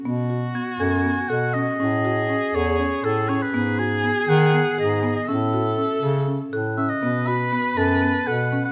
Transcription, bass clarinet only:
\new Staff \with { instrumentName = "Bass clarinet" } { \clef bass \time 7/8 \key b \mixolydian \tempo 4 = 120 b,4. fis,4 b,4 | a,4. e,4 a,4 | gis,4. dis4 gis,4 | a,4. cis4 a,4 |
b,4. fis,4 b,4 | }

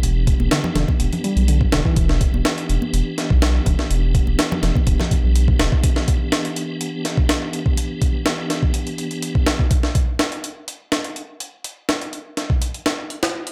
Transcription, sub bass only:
\new Staff \with { instrumentName = "Sub bass" } { \clef bass \time 4/4 \key e \minor \tempo 4 = 124 e,,8 r16 e,,16 r8 e,,16 r16 e,,16 r8 b,,8 r16 e,,16 r16 | e,,8 r16 e,,16 r8 e,,16 r16 e,,16 r8 b,,8 r16 e,,16 r16 | e,,8 r16 e,,16 r8 e,,16 r16 e,,16 r8 b,,8 r16 e,,16 r16 | r1 |
r1 | r1 | r1 | }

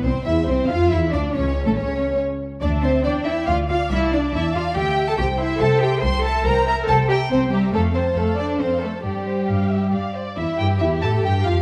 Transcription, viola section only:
\new Staff \with { instrumentName = "Viola section" } { \time 3/4 \key d \dorian \tempo 4 = 140 << { c'8 e'8 c'8 f'8 e'8 d'8 | cis'8. a16 cis'4 r4 | a''4 g''4 f''4 | a''2 g''4 |
\key c \major g''8 c'''8 g''8 c'''8 g''8 c'''8 | g''8 bes''8 g''8 bes''8 g''8 bes''8 | f''8 a''8 f''8 a''8 f''8 a''8 | d''8 c''8 f''8 e''8 d''8 c''8 |
e'8 g'8 e'8 a'8 g'8 f'8 | } \\ { r2. | r2. | e''4 d''4 d''4~ | d''2 e''4 |
c''8 e''8 c''8 e''8 c''8 e''8 | c''8 e''8 c''8 e''8 c''8 e''8 | a'8 c''8 a'8 c''8 a'8 c''8 | d''8 c''8 r2 |
r2. | } >> }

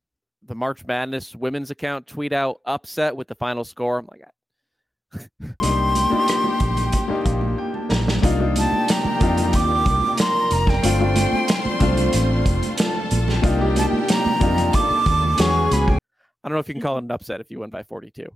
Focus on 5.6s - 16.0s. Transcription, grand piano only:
\new Staff \with { instrumentName = "Grand piano" } { \time 4/4 \key c \dorian \tempo 4 = 92 << { r2 r8 f''8 g''16 a''16 bes''8 | r1 | r1 | r1 | } \\ { <bes d' ees' g'>8 r16 <bes d' ees' f' g'>4~ <bes d' ees' f' g'>16 r16 <bes d' ees' g'>4. r16 | <bes d' ees' f'>16 <bes d' ees' f'>4 r16 <bes d' ees' f'>4.~ <bes d' ees' f'>16 r8. | <a c' d' f'>16 <a c' d' f'>4 r16 <a c' d' f'>4.~ <a c' d' f'>16 r8. | <bes d' ees' f'>16 <bes d' ees' g'>4 r16 <bes d' ees' f'>4. <b cis' fis' gis'>8. r16 | } >> }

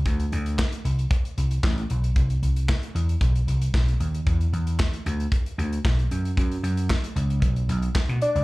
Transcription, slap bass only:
\new Staff \with { instrumentName = "Slap bass" } { \clef bass \time 4/4 \key c \lydian \tempo 4 = 114 d,8 d,8. r16 c,8 r8 c,8 a,,8 b,,8 | c,8 c,8. r16 e,8 b,,8 c,8 b,,8 dis,8 | e,8 e,8. r16 d,8 r8 d,8 b,,8 fis,8 | fis,8 fis,8. r16 cis,8 b,,8 b,,8 r16 b,16 r16 cis,16 | }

